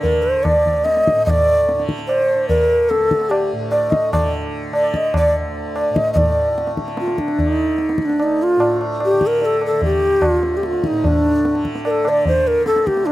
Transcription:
Already playing: D2 A2 D3
0.02 A#4, tabla tin, tabla ge
0.22 C5
0.44 D5, tabla na, tabla ge
0.53 D2
0.66 tabla ge
0.85 D#5, tabla te
0.97 tabla te
1.07 tabla ke
1.12 A2
1.17 tabla te
1.26 D#5, tabla tin, tabla ge
1.30 D5
1.69 tabla te
1.74 D3
1.79 tabla te
1.89 tabla ke
1.99 tabla te
2.07 C5, tabla na
2.34 D3
2.49 A#4, tabla tin, tabla ge
2.90 A4, tabla te
2.94 D2
3.01 tabla te
3.11 tabla ke
3.21 tabla te
3.30 G4, tabla na
3.52 A2
3.71 D5, tabla na
3.91 D#5, tabla ke
4.11 D3 D5, tabla na, tabla ge
4.71 D3, tabla na
4.75 D5
4.94 D#5, tabla ke
5.14 D5, tabla na, tabla ge
5.28 D2
5.76 D5, tabla na
5.90 A2
5.95 D#5, tabla ke
6.13 D#5, tabla tin, tabla ge
6.17 A2 D5
6.58 tabla te
6.67 tabla te
6.77 D3, tabla ke
6.88 tabla te
6.97 F4, tabla te
7.08 tabla te
7.18 D4, tabla ke
7.28 tabla te
7.35 D3, tabla tin, tabla ge
7.40 D4
7.51 D#4
7.78 tabla te
7.89 tabla te
7.94 D2, tabla ke
8.02 D4 D#4
8.09 tabla te
8.20 D#4, tabla na
8.43 F4
8.57 A2, tabla na
8.81 tabla na
9.00 tabla na
9.05 G4
9.13 D3
9.21 tabla ke
9.27 A#4
9.42 A4, tabla tin
9.61 tabla na
9.66 A4
9.72 D3
9.82 G4, tabla tin, tabla ge
10.22 tabla na, tabla ge
10.32 D2 F4
10.43 tabla te
10.57 G4
10.63 F4, tabla te
10.73 tabla te
10.84 D#4, tabla ke
10.90 A2, tabla te
11.04 D4, tabla tin, tabla ge
11.45 D3, tabla te
11.55 tabla te
11.65 tabla ke
11.75 tabla te
11.85 A#4, tabla na
11.90 A4
12.05 D3 D5, tabla na
12.25 C5, tabla tin, tabla ge
12.47 A#4
12.66 D2 A4, tabla te
12.76 tabla te
12.87 G4, tabla ke
12.97 tabla te
13.06 D4, tabla na

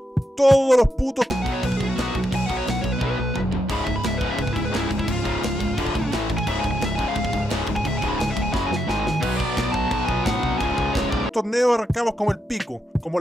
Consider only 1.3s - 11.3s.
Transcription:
Already playing: G#5
1.30 B1 B2 F#3, snare
1.42 B2 F#3 B3 F#5, kick
1.47 B2 F#3 B3, crash
1.52 C#5
1.62 B1 B2 B4, kick, crash
1.66 B2 F#3
1.72 kick
1.77 B1 G#4, kick, crash
1.83 B2 F#3
1.89 F#4
1.98 B1 B2 F#3 B3 F#4, snare, crash
2.15 B1 B2 F#3, kick, crash
2.24 kick
2.32 B1 B2 F#3 G#5, kick, crash
2.46 B1 B2 F#5, kick
2.50 F#3 B3, crash
2.57 C#5
2.67 B1 B2 F#3 F#5, snare, crash
2.81 B1 B2 F#3 C#5, kick, crash
2.92 B4
3.01 B1 B2 F#3 B3, kick, high tom
3.06 B4
3.18 B1 B2 F#3
3.36 F#1 B2 F#3, mid tom
3.52 B2 F#3, floor tom
3.68 C#1 C#2 G#2 C#3 G#3 F4 G#4, kick, splash, crash
3.73 B5
3.84 C#1 C#2 G#2 E5, kick, crash
3.96 B5
4.03 C#1 C#2 G#2 E5, snare, crash
4.18 C#2 B4, kick, crash
4.22 G#2 C#3
4.31 E5
4.38 C#1 C#2 G#2 B4, kick, crash
4.47 kick
4.53 C#1 C#2 G#2 E4, kick, crash
4.65 B4
4.72 C#1 C#2 G#2 C#3 E4, snare, crash
4.89 C#1 C#2 G#2, kick, crash
4.99 E4, kick
5.08 C#1 C#2 G#2 F4, kick, crash
5.24 C#1 C#2 G#2 C#3, kick, crash
5.43 C#1 C#2 G#2, snare, crash
5.60 C#1 C#2 G#2, kick, crash
5.77 D1 D2 A2 D3 D4 A4, kick, crash
5.87 kick
5.95 B1 D2 A2, kick, crash
6.12 A1 A2 E3 A3 E4, snare, crash
6.30 A2 E3, kick, crash
6.37 G#5, kick
6.47 C#1 C#2 G#2 C#3 G#3 F4 G#4 E5, kick, crash
6.59 G#5
6.64 C#1 C#2 G#2, kick, crash
6.71 G#5
6.81 C#1 C#2 G#2 E5, snare, crash
6.95 C#2 G#2 G#5, kick, crash
7.00 C#3
7.08 F5
7.15 C#1 C#2 G#2, kick, crash
7.25 kick
7.33 C#1 C#2 G#2, kick, crash
7.50 C#1 C#2 G#2 C#3, snare, crash
7.67 C#1 C#2 G#2, kick, crash
7.76 G#5, kick
7.85 C#1 C#2 G#2 E5, kick, crash
7.97 G#5
8.02 C#1 C#2 G#2 C#3, kick, crash
8.09 B5
8.19 C#1 C#2 G#2 G#5, snare, crash
8.30 E5
8.36 C#1 C#2 G#2, kick, crash
8.42 G#5
8.52 F#1 F#2 C#3 F#3 C#4 F#4 B5, kick, snare
8.66 G#5
8.71 F#2 C#3, snare
8.76 E5
8.88 G#1 G#2 D#3 G#3 D#4 G#4 G#5, snare
9.00 G#5
9.06 G#2 D#3, snare
9.21 B1 B2 F#3 B4, kick, crash
9.26 B3
9.36 B3 D5, kick
9.57 B1, kick, snare, crash
9.72 B1 F#4 A5, kick
9.88 B1 B2 F#3 F#4 A5, kick, crash
9.93 B3
10.05 B1 B3 F4 G#5, kick
10.10 B2 F#3
10.24 A2 B2 D4 F#5, kick, snare, crash
10.28 F#3 B3
10.43 C2, kick
10.58 C#1 C#2 F4 G#5, kick, crash
10.63 G#2 C#3
10.78 C#2, kick
10.93 C#1 G#3 C#5, kick, snare, crash
11.09 B1 B3 D5, kick
11.26 C#5

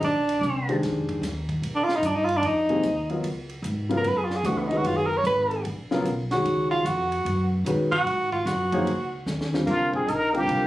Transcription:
0.02 A#1 D4, ride
0.29 ride
0.41 C2, hi-hat pedal
0.68 D#3 G#3 D4 G4 C5, ride
0.82 F2, snare, ride
1.09 kick, ride
1.21 D#2, snare, hi-hat pedal, ride
1.49 kick, ride
1.62 A#2, ride
1.75 D4
1.84 F4
1.89 snare
1.96 D#4
2.02 G2 D4, hi-hat pedal, ride
2.15 D#4
2.24 F4
2.29 ride
2.37 D4
2.42 F2 D#4, ride
2.69 C3 F3 A#3 D#4 G#4, ride
2.83 D#2, hi-hat pedal, ride
3.09 F#3 B3 F4 A#4 D#5, ride
3.23 C#2, ride
3.49 ride
3.62 G#2, hi-hat pedal, ride
3.89 C#3 F#3 B3 F4 A#4, ride
3.97 A#4
4.03 F#2, ride
4.07 B4
4.17 G#4
4.24 F4
4.30 snare
4.36 G#4
4.44 C#2 E3 A3 D4 F#4 G4 C5, hi-hat pedal, ride
4.58 B3
4.67 G#3 D#4
4.71 D#3 C#4 F#4 B4, ride
4.77 F#4
4.84 F#1 F4, ride
4.97 G#4
5.06 A#4
5.17 C#5
5.24 G#1 B4, hi-hat pedal, ride
5.51 ride
5.64 A#1, ride
5.91 C#3 F#3 B3 F4 A#4, snare
6.04 B1, hi-hat pedal, ride
6.31 D#3 G#3 C#4 F#4 C#5, snare, ride
6.44 C#2, ride
6.71 F4
6.84 F2 F#4, hi-hat pedal, ride
7.12 ride
7.25 F#2, ride
7.64 A#2 D#3 G#3 C#4 F#4 B4, hi-hat pedal, ride
7.91 F#4, kick, ride
8.04 G#2, ride
8.32 F4, kick
8.46 F#2 F#4, snare, hi-hat pedal, ride
8.72 F3 A#3 D#4 G#4 C#5, kick, ride
8.85 C#2, ride
9.26 D#2, snare, hi-hat pedal
9.41 snare
9.52 D3 G3 C4 F4 C5, snare
9.66 C2 A#3 F4, kick, crash
9.92 C4 G#4, kick
10.05 A#1 D#4, hi-hat pedal, ride
10.09 A#4
10.33 D3 G3 A#3 C4 F4 G4 A#4, ride
10.47 C2, ride

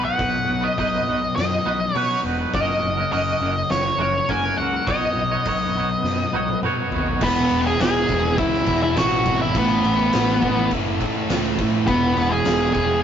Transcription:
Already playing: B1 B2 F#3 B3
0.04 B3 D#4 F#4 B4 F#5
0.18 B1 B2 F#3 B3 D#4 F#4 B4, kick, open hi-hat
0.48 B1 B2 F#3
0.61 B3 D#4 F#4 B4 D#5
0.77 B1 B2 F#3 B3 D#4 F#4 B4 D#5, kick, open hi-hat
1.06 B1 B2 F#3 B3 D#4 F#4 B4
1.21 muted clean electric guitar stroke
1.35 F#2 B2 F#3 D#5, snare, open hi-hat
1.64 B1 B2 F#3 B3 D#4 F#4
1.68 B4
1.81 muted clean electric guitar stroke
1.94 B2 F#3 B3 D#4 F#4 B4 C#5, open hi-hat
2.09 B3 D#4 F#4 B4
2.24 E1 B2 F#3 B3 D#4 F#4 B4
2.39 B3 D#4 F#4 B4
2.53 F#1 F#2 C#3 F#3 A#3 C#4 F#4 A#4 D#5, kick, open hi-hat
2.83 F#1 F#2 C#3
2.97 C#4 F#4 A#4
3.11 F#1 F#2 C#3 F#3 A#3 C#4 F#4 A#4 D#5, open hi-hat
3.40 F#1 F#2 C#3 A#3 C#4 F#4 A#4
3.56 muted clean electric guitar stroke
3.69 F#1 F#2 C#3 C#5, snare, open hi-hat
3.98 F#1 F#2 C#3 A#3 C#4 F#4 A#4 C#5
4.15 muted clean electric guitar stroke
4.27 F#1 F#2 C#3 F#3 A#3 C#4 F#4 A#4 G#5, kick, open hi-hat
4.43 C#4 F#4 A#4
4.56 C#2 F#2 C#3 F#3 A#3 C#4 F#5
4.61 F#4 A#4
4.74 C#4 F#4 A#4
4.87 B1 B2 F#3 B3 D#4 F#4 C#5 D#5, kick, open hi-hat
5.15 B1 B2 F#3
5.31 D#4 F#4 C#5
5.45 B1 B2 F#3 B3 D#4 F#4 C#5, kick, open hi-hat
5.74 B1 B2 F#3 B3 D#4
5.78 F#4 C#5
5.91 muted clean electric guitar stroke
6.03 F#2 B2 F#3, snare
6.33 B1 B2 F#3 B3 D#4 F#4 C#5, high tom
6.48 muted clean electric guitar stroke, high tom
6.62 B2 F#3 B3 D#4 F#4 C#5, mid tom
6.78 D#4 F#4 C#5
6.91 D#2 B2 F#3 B3 D#4 F#4, floor tom
6.95 C#5
7.06 F#4 C#5, floor tom
7.11 D#4
7.21 E1 E2 B2 E3 B3 B4, kick, crash
7.51 E1, crash
7.66 G#4 G#5, snare
7.79 E1 E2 B2 E3 G#4 G#5, snare, crash
8.09 E1 E2 B2 E3, kick, crash
8.38 C#2 E2 B2 E3 E4 E5, kick, crash
8.54 snare
8.66 E2 B2 E3, kick, crash
8.71 E2
8.83 E4 E5
8.97 A1 E2 B2 E3 F#4 F#5, snare, crash
9.25 G#1 E2 B2 E3, kick, crash
9.42 E4 E5
9.55 A1 A2 E3 A3 B3 B4, kick, crash
9.84 A1, crash
10.13 A1 A2 E3 A3, snare, crash
10.42 A1 A2 E3 A3, kick, crash
10.71 F#1 A2 E3 A3, kick, crash
11.00 A2 E3 A3, kick, crash
11.04 A2
11.30 C#2 A2 E3 A3, snare, crash
11.58 A2 E3 A3, kick, crash
11.87 E1 E2 B2 E3 B3 B4, kick, crash
12.17 E1, crash
12.31 G#4 G#5
12.45 E1 E2 B2 E3, snare, crash
12.73 E1 E2 B2 E3 G#4 G#5, kick, crash

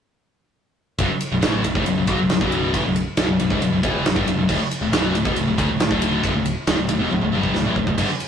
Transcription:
0.98 B0 B1 F#2, kick, ride
1.10 muted picked electric bass stroke, muted distorted electric guitar stroke
1.21 ride
1.32 B0 B1 F#2
1.42 A1 A2 E3 A3, snare, ride
1.64 B0 B1 F#2, ride
1.75 D1 D2 A2, kick
1.86 B0 B1 F#2, ride
1.97 B0 B1 F#2
2.07 B1 B2 F#3, kick, ride
2.19 B0 B1 F#2
2.29 B0 B1 F#2, snare, ride
2.41 B0 B1 F#2 B2, kick
2.52 ride
2.74 A1 A2 E3, kick, ride
2.85 B0 B1 F#2
2.96 ride
3.17 B0 B1 F#2, snare, ride
3.28 B0 B1 F#2
3.39 B0 B1 F#2, ride
3.50 C#1 C#2 G#2, kick
3.61 B0 B1 F#2, ride
3.72 B0 B1 F#2
3.83 E1 E2 B2 E3, kick, ride
4.05 B0 B1 F#2, snare, ride
4.15 G1 G2 D3, kick
4.26 B0 B1 F#2, ride
4.37 B0 B1 F#2
4.48 D1 D2 A2, kick, crash
4.59 muted distorted electric guitar stroke, muted picked electric bass stroke
4.71 ride
4.81 D1 D2 A2
4.92 B0 B1 F#2 B2, snare, ride
5.14 D1 D2 A2, ride
5.25 E1 E2 B2, kick
5.36 D1 D2 A2, ride
5.47 D1 D2 A2
5.58 D2 D3 A3, kick, ride
5.69 D1 D2 A2
5.80 D1 D2 A2, snare, ride
5.90 D1 D2 A2 D3, kick
6.02 ride
6.24 B0 B1 F#2, kick, ride
6.34 D1 D2 A2
6.45 ride
6.67 D1 D2 A2, snare, ride
6.78 D1 D2 A2
6.89 D1 D2 A2, ride
7.00 E1 E2 B2
7.11 D1 D2 A2, high tom
7.21 D1 D2 A2, high tom
7.33 G1 G2 D3 G3
7.43 kick
7.54 D1 D2 A2, snare
7.65 A1 A2 E3
7.76 D1 D2 A2, kick
7.87 D1 D2 A2, kick
7.98 G1 G2 D3, kick, crash, ride
8.09 muted picked electric bass stroke, muted distorted electric guitar stroke
8.20 ride

